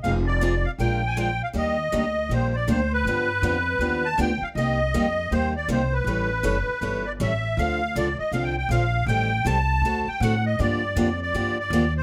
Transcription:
X:1
M:4/4
L:1/16
Q:"Swing" 1/4=159
K:Gm
V:1 name="Accordion"
f2 d4 f2 g2 _a2 g2 f2 | e8 c2 d2 c2 =B2- | =B8- B2 a2 g2 f2 | e8 c2 d2 c2 =B2- |
=B8- B2 d2 =e4 | f4 d2 e2 (3f2 g2 g2 f4 | g4 a6 g2 ^f2 e2 | d4 d2 d4 d4 c2 |]
V:2 name="Steel-string acoustic guitar"
[F,CE_A]2 z2 [F,CEA] z3 [F,_A,DFB]2 z2 [F,A,DFB] z3 | [E,G,B,DG]2 z2 [E,G,B,DG] z3 [E,G,B,DG]2 z2 [E,G,B,DG] z3 | [D,F,=B,DG]2 z2 [D,F,B,DG] z3 [D,F,B,DG]2 z2 [D,F,B,DG] z3 | [C,G,B,EG]2 z2 [C,G,B,EG] z3 [C,G,B,EG]2 z2 [C,G,B,EG] z3 |
[=E,G,^C=EA]2 z2 [E,G,CEA] z3 [E,G,CEA]2 z2 [E,G,CEA] z3 | [D,F,CDA]2 z2 [D,F,CDA] z3 [D,F,CDA]2 z2 [D,F,CDA] z3 | [E,G,CGA]2 z2 [E,G,CGA] z3 [D,A,C^FA]2 z2 [D,A,CFA] z3 | [D,F,B,DG]2 z2 [D,F,B,DG] z3 [D,F,B,DG]2 z2 [D,F,B,DG] z3 |]
V:3 name="Upright bass" clef=bass
F,,,8 B,,,8 | E,,4 D,,4 B,,,4 D,,4 | G,,4 F,,4 E,,4 D,,2 z2 | C,,4 F,,4 E,,4 C,,4 |
A,,,4 ^F,,,2 z2 G,,,4 A,,,4 | D,,4 ^C,,2 z2 =C,,4 B,,,4 | A,,,4 C,,4 D,,2 z2 A,,4 | G,,4 F,,4 G,,4 E,,4 |]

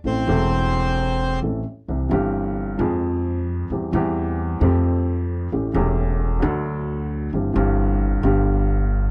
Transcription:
X:1
M:4/4
L:1/8
Q:1/4=132
K:Am
V:1 name="Bandoneon"
[Cc]6 z2 | [K:C] z8 | z8 | z8 |
z8 |]
V:2 name="Upright piano" clef=bass
[A,,,A,,E,A,CA] [E,,,E,,E,A,CA]4- [E,,,E,,E,A,CA] [A,,,A,,E,A,CA] z | [K:C] [C,,C,E,G,CG] [G,,,G,,E,G,CG]3 [F,,F,_A,C_A]4 | [E,,E,G,CG] [E,,E,G,CG]3 [F,,F,A,CG]4 | [A,,,A,,E,A,^CG] [E,,,E,,E,A,CG]3 [D,,D,^F,A,DA]4 |
[G,,,G,,E,G,CG] [G,,,G,,E,G,CG]3 [G,,,G,,D,G,B,G]4 |]
V:3 name="Upright bass" clef=bass
A,,, E,,,4- E,,, A,,, z | [K:C] C,, G,,,3 F,,4 | E,, E,,3 F,,4 | A,,, E,,,3 D,,4 |
G,,, G,,,3 G,,,4 |]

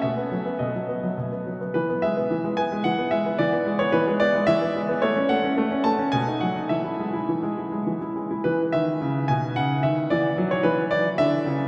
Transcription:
X:1
M:3/4
L:1/16
Q:1/4=109
K:E
V:1 name="Grand piano"
e4 d6 z2 | B2 e4 g2 f2 e2 | =d3 c B2 d2 e4 | c2 f4 a2 g2 f2 |
e8 z4 | B2 e4 g2 f2 e2 | =d3 c B2 d2 e4 |]
V:2 name="Grand piano" clef=bass
B,, B, F, B, B,, F, B, F, B,, B, F, B, | E, B, G, B, E, G, B, G, E, B, G, B, | E, B, G, B, E, G, B, G, E, B, G, B, | A, C A, C A, C A, C B,, D F, D |
E, E G, E E, G, E G, E, E G, E | E,2 D,2 C,2 B,,2 C,2 D,2 | E,2 F,2 E,4 =D,2 C,2 |]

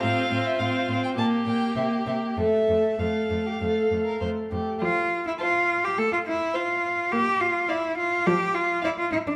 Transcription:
X:1
M:4/4
L:1/16
Q:1/4=104
K:F
V:1 name="Violin"
f3 e f3 g a2 g2 e2 e2 | e4 f8 z4 | z4 a4 z4 f4 | z4 f4 z4 f4 |]
V:2 name="Violin"
F8 G8 | A4 A3 G A3 B c2 G2 | z4 c4 z4 c4 | z4 d4 z4 d4 |]
V:3 name="Cello"
A,,2 A,,2 A,,2 A,,2 B,,2 B,,2 C,2 C,2 | F,,2 F,,2 F,,2 F,,2 F,,2 F,,2 F,,2 F,,2 | F3 E F3 G A F E2 F4 | G2 F2 E2 F2 G2 F2 E F E D |]
V:4 name="Viola"
C2 C2 C2 C2 B,2 B,2 B,2 B,2 | A,2 A,2 A,2 A,2 A,2 A,2 A,2 A,2 | F,4 z4 A,4 z4 | B,4 z4 F,4 z4 |]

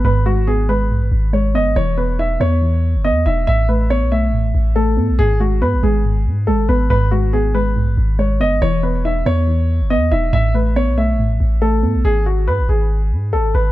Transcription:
X:1
M:4/4
L:1/16
Q:1/4=140
K:G#phr
V:1 name="Grand piano"
B2 F2 G2 B6 c2 d2 | c2 B2 e2 c6 d2 e2 | e2 B2 c2 e6 A4 | G2 F2 B2 G6 A2 B2 |
B2 F2 G2 B6 c2 d2 | c2 B2 e2 c6 d2 e2 | e2 B2 c2 e6 A4 | G2 F2 B2 G6 A2 B2 |]
V:2 name="Synth pluck"
[G,,G,B,]2 G,2 B,2 G,2 G,,4 G,2 B,2 | E,2 B,2 D2 B,2 E,4 B,2 D2 | A,,2 A,2 B,2 A,2 A,,4 A,2 B,2 | G,,2 G,2 B,2 G,2 G,,4 G,2 B,2 |
G,,2 G,2 B,2 G,2 G,,4 G,2 B,2 | E,2 B,2 D2 B,2 E,4 B,2 D2 | A,,2 A,2 B,2 A,2 A,,4 A,2 B,2 | z16 |]
V:3 name="808-style bass" clef=bass
G,,,8 B,,, G,,, G,,,4 F,,, G,,, | E,,,6 E,,4- E,, F,,,3/2 E,,3/2 E,,,2 | A,,,4- A,,, B,,,2- B,,,/2 A,,,2- A,,,/2 A,,,4 A,, A,,, | G,,,4 G,, G,,, G,,,4 G,,2 G,,,2 G,,,2 |
G,,,8 B,,, G,,, G,,,4 F,,, G,,, | E,,,6 E,,4- E,, F,,,3/2 E,,3/2 E,,,2 | A,,,4- A,,, B,,,2- B,,,/2 A,,,2- A,,,/2 A,,,4 A,, A,,, | G,,,4 G,, G,,, G,,,4 G,,2 G,,,2 G,,,2 |]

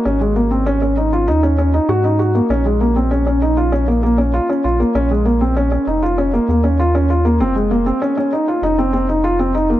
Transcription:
X:1
M:4/4
L:1/16
Q:1/4=98
K:Bbm
V:1 name="Felt piano"
D A, B, C D D E F E D D E G E G B, | D A, B, C D D E F D B, B, D F D F B, | D A, B, C D D E F D B, B, D F D F B, | C A, B, C D D E F E C C E F C E B, |]
V:2 name="Sub bass" clef=bass
A,,,8 E,,4 A,,4 | B,,,12 z2 B,,,2 | B,,,6 F,,,4 E,,6 | F,,,4 z4 F,,,8 |]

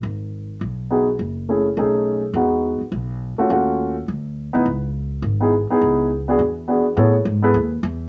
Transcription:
X:1
M:4/4
L:1/8
Q:"Swing" 1/4=208
K:C#m
V:1 name="Upright piano"
z6 [B,DFG] z | z2 [A,CEG] z [A,CDG]3 z | [G,B,DF]3 z4 [A,C^EF] | [A,C^EF]3 z4 [B,D=EB] |
z4 z [B,DEG] z [B,DEG]- | [B,DEG]2 z [B,=DFG] z2 [B,DFG] z | [B,EGAc] z2 [B,EGAB] z4 |]
V:2 name="Upright bass" clef=bass
G,,,4 B,,,4 | F,,,4 B,,,4 | E,,3 z B,,,3 z | D,,4 =D,,3 D,, |
C,,4 G,,,3 z | C,,4 E,,4 | A,,2 G,,2 D,,2 E,,2 |]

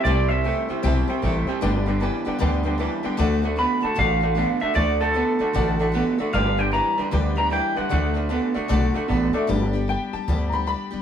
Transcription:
X:1
M:4/4
L:1/8
Q:"Swing" 1/4=153
K:G
V:1 name="Clean electric guitar"
d e6 z | z8 | z2 b a =f3 e | d A6 z |
=f g _b2 z b g ^f- | f z6 z | z8 |]
V:2 name="Upright piano"
[ceg] [ceg] [ceg] [ceg] [ceg] [ceg] [ceg] [ceg] | [Bdg] [Bdg] [Bdg] [Bdg] [Bdg] [Bdg] [Bdg] [Bdg] | [Adf] [Adf] [Adf] [Adf] [Adf] [Adf] [Adf] [Adf] | [Ada] [Adf] [Adf] [Adf] [Adf] [Adf] [Adf] [Adf] |
[Bdg] [Bdg] [Bdg] [Bdg] [Bdg] [Bdg] [Bdg] [Bde] | [Adf] [Adf] [Adf] [Adf] [Adf] [Adf] [Adf] [Ade] | [G,B,D] z g a2 [_b=b] b2 |]
V:3 name="Steel-string acoustic guitar"
[C,G,CEG] [CEG] [G,CEG] [CEG] [C,G,CEG] [CEG] [G,CEG] [CEG] | [G,,D,G,B,DG] [G,B,DG] [G,B,DG] [G,B,DG] [G,,D,G,B,DG] [G,B,DG] [G,B,DG] [G,B,DG] | [D,A,DFA] [DFA] [A,DFA] [DFA] [D,A,DFA] [DFA] [A,DFA] [DFA] | [D,A,DFA] [DFA] [A,DFA] [DFA] [D,A,DFA] [DFA] [A,DFA] [DFA] |
[G,,D,G,DGB] [G,DGB] [G,DGB] [G,DGB] [G,,D,G,DGB] [G,DGB] [G,DGB] [G,DGB] | [D,A,DFA] [DFA] [A,DFA] [DFA] [D,A,DFA] [DFA] [A,DFA] [DFA] | [G,,D,G,B,DG] [G,B,DG] [G,B,DG] [G,B,DG] [G,,D,G,B,DG] [G,B,DG] [G,B,DG] [G,B,DG] |]
V:4 name="Clean electric guitar" clef=bass
[C,G,] [C,G,] [C,A,] [C,G,] [C,G,] [C,G,] [C,A,] [C,G,] | [G,,D,] [G,,D,] [G,,E,] [G,,D,] [G,,D,] [G,,D,] [G,,E,] [G,,D,] | [D,A,] [D,A,] [D,B,] [D,A,] [D,A,] [D,A,] [D,B,] [D,A,] | [D,A,] [D,A,] [D,B,] [D,A,] [D,A,] [D,A,] [D,B,] [D,A,] |
[G,,D,] [G,,D,] [G,,E,] [G,,D,] [G,,D,] [G,,D,] [G,,E,] [G,,D,] | [D,A,] [D,A,] [D,B,] [D,A,] [D,A,] [D,A,] [D,B,] [D,A,] | z8 |]
V:5 name="Upright bass" clef=bass
C,,3 z B,,, z A,,, z | G,,,3 z D,,3 z | D,,3 z A,,,3 z | D,,3 z A,,,3 z |
G,,,3 z D,,3 z | D,,3 z B,,, z A,,, z | G,,,3 z D,,3 z |]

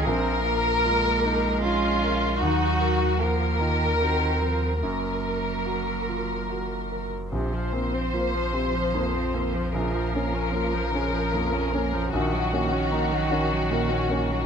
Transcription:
X:1
M:3/4
L:1/16
Q:1/4=75
K:Bbm
V:1 name="Violin section"
B8 F4 | G4 B8 | B8- B3 z | c12 |
B12 | G12 |]
V:2 name="Felt piano"
B,,,2 B2 F2 E2 F2 B2 | E,,2 B2 g2 F2 G2 B2 | G,,2 B2 G2 F2 G2 B2 | B,,,2 C2 F2 C2 F,,2 C2 |
B,,,2 D2 F2 D2 F,,2 D2 | B,,,2 D2 E2 D2 B,,2 D2 |]
V:3 name="Viola"
C2 B,6 D4 | E4 B,4 C4 | B,8- B,3 z | C, F, B, C B, F, C, F, B, C B, F, |
D, F, B, D B, F, D, F, B, D B, F, | E, G, B, D B, G, E, G, B, D B, G, |]
V:4 name="Cello" clef=bass
F,4 A,8 | G,4 F,2 E,2 E,2 F,2 | G,8- G,3 z | F,12- |
F,12 | E,12 |]
V:5 name="Sub bass" clef=bass
B,,,12 | E,,12 | G,,,12 | B,,,12- |
B,,,12 | B,,,12 |]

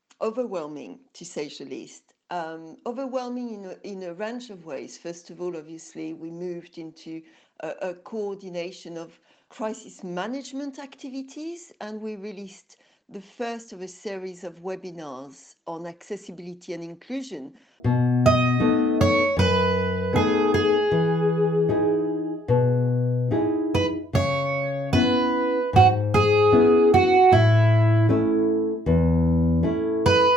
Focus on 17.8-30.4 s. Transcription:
X:1
M:4/4
L:1/8
Q:1/4=77
K:E
V:1 name="Twelve-string acoustic guitar"
z d2 c B2 G G- | G4- G z2 B | [K:C#m] c2 B2 F G2 F | E2 z4 z B |]
V:2 name="Nylon-string guitar"
B,,2 [A,B,D]2 F,,2 [A,B,D]2 | E,2 [DEG]2 B,,2 [DEG]2 | [K:C#m] C,2 [B,CE]2 G,,2 [B,CE]2 | A,,2 [A,CE]2 E,,2 [A,CE]2 |]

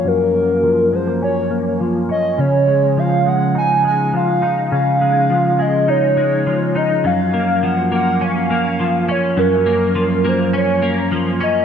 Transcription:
X:1
M:4/4
L:1/16
Q:1/4=103
K:Gb
V:1 name="Soft synth lead"
B6 =c2 d4 z2 e2 | d4 f2 g2 a2 a2 f4 | f6 e2 d6 e2 | f4 g2 g2 f6 d2 |
B6 =c2 d4 z2 e2 |]
V:2 name="Clean electric guitar" clef=bass
[G,,F,B,D]2 B,2 F,2 A, B, D2 B,2 F,2 D2 | D,2 A,2 F,2 A,2 E2 A,2 F,2 E2 | D,2 A,2 F,2 A,2 E2 A,2 F,2 E2 | G,,2 B,2 F,2 B,2 D2 B,2 F,2 D2 |
G,,2 B,2 F,2 B,2 D2 B,2 F,2 D2 |]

